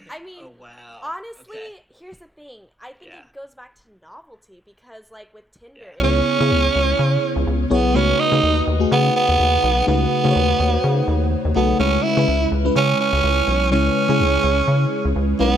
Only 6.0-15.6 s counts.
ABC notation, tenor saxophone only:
X:1
M:4/4
L:1/8
Q:"Swing 16ths" 1/4=125
K:C#m
V:1 name="Tenor saxophone"
C6 z B, | C D2 z B, B,3 | B,6 z B, | C E2 z C C3 |
C6 z B, |]